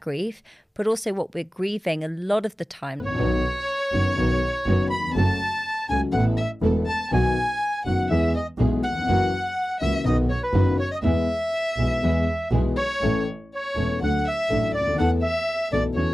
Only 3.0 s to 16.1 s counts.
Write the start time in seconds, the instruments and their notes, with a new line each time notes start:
Already playing: double bass A1
3.06 grand piano A1, bandoneon C#5, violin C#5
3.14 grand piano A#1, string section D#4 F#4 B4
3.19 double bass B1, grand piano B1 B2 D#3 F#3 B3 F#4
3.91 double bass F#1, grand piano F#1 F#2 D#3 F#3 B3 F#4, string section D#4 F#4 B4
4.17 grand piano B1 B2 D#3 F#3 B3 F#4, double bass B1, string section D#4 F#4 B4
4.66 double bass F#1, grand piano F#1 F#2 D#3 F#3 B3 F#4, string section D#4 F#4 B4
4.90 violin B5, bandoneon B5
4.99 grand piano D#2
5.05 grand piano E2 F2
5.14 double bass F#1, grand piano F#2 C#3 F#3 A3 F#4, string section C#4 F#4 A4, violin A5, bandoneon A5
5.89 double bass C#2, grand piano C#2 C#3 F#3 A3 F#4, string section C#4 F#4 A4, violin G#5, bandoneon G#5
6.12 grand piano A1 A2 E3 A3 B3 A4, double bass A1, string section B3 E4 A4, violin F#5, bandoneon F#5
6.37 violin E5, bandoneon E5
6.61 grand piano E1 E2 E3 A3 B3 A4, double bass E1, string section B3 E4 A4
6.87 violin A5, bandoneon A5
7.11 grand piano B1 B2 D#3 F#3 B3 F#4, double bass B1, string section B3 D#4 F#4, violin G#5, bandoneon G#5
7.85 double bass F#1, grand piano F#1 F#2 D#3 F#3 B3 F#4, string section B3 D#4 F#4, violin F#5, bandoneon F#5
8.09 double bass E2, grand piano E2 E3 G#3 B3 G#4, string section B3 E4 G#4, violin E5, bandoneon E5
8.35 violin D#5, bandoneon D#5
8.58 double bass B1, grand piano B1 B2 E3 G#3 B3 G#4, string section B3 E4 G#4
8.83 violin F#5, bandoneon F#5
8.90 grand piano D#2
8.97 grand piano E2
9.01 grand piano F2
9.07 double bass F#1, grand piano F#2 E3 F#3 A#3 C#4 F#4, string section A#3 E4 F#4
9.80 double bass C#2, grand piano C#2 C#3 E3 A#3 C#4 F#4, string section A#3 E4 F#4, violin E5, bandoneon E5
10.04 double bass B1, grand piano B1 B2 D#3 F#3 B3 F#4, string section B3 D#4 F#4, violin D#5, bandoneon D#5
10.29 violin C#5, bandoneon C#5
10.43 bandoneon B4, violin B4
10.53 double bass F#1, grand piano F#1 F#2 D#3 F#3 B3 F#4, string section B3 D#4 F#4
10.80 violin C#5, bandoneon C#5
10.92 violin D#5, bandoneon D#5
11.03 double bass E2, grand piano E2 E3 G#3 B3 G#4, string section B3 E4 G#4, bandoneon E5, violin E5
11.76 double bass B1, grand piano B1 B2 E3 G#3 B3 G#4, string section B3 E4 G#4
12.02 double bass E2, grand piano E2 E3 G#3 B3 G#4, string section B3 E4 G#4
12.51 double bass B1, grand piano B1 B2 E3 G#3 B3 G#4, string section B3 E4 G#4
12.76 violin C#5, bandoneon C#5
13.01 double bass A1, grand piano A1 A2 E3 A3 C#4 A4, string section C#4 E4 A4
13.55 violin C#5, bandoneon C#5
13.75 double bass E1, grand piano E1 E2 E3 A3 C#4 A4, string section C#4 E4 A4
13.99 double bass D2, grand piano D2 D3 F#3 A3 D4 A4, string section D4 F#4 A4, violin F#5
14.04 bandoneon F#5
14.28 bandoneon E5, violin E5
14.49 grand piano A1 A2 F#3 A3 D4 A4, double bass A1, string section D4 F#4 A4
14.75 double bass D2, bandoneon D5, violin D5
14.81 grand piano C#2
14.87 grand piano D2
14.94 grand piano D#2, string section B3
14.98 double bass E2, grand piano E2 E3 A3 B3 A4, string section E4 A4, bandoneon F#5, violin F#5
15.22 bandoneon E5, violin E5
15.71 double bass B1, grand piano B1 B2 E3 A3 B3 A4, string section B3 E4 A4, bandoneon D5, violin D5
15.95 double bass E2, grand piano E2 E3 A3 C#4 F#4, string section C#4 F#4 A4, violin C#5, bandoneon C#5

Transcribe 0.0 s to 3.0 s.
grief, but also what we're grieving a lot of the time,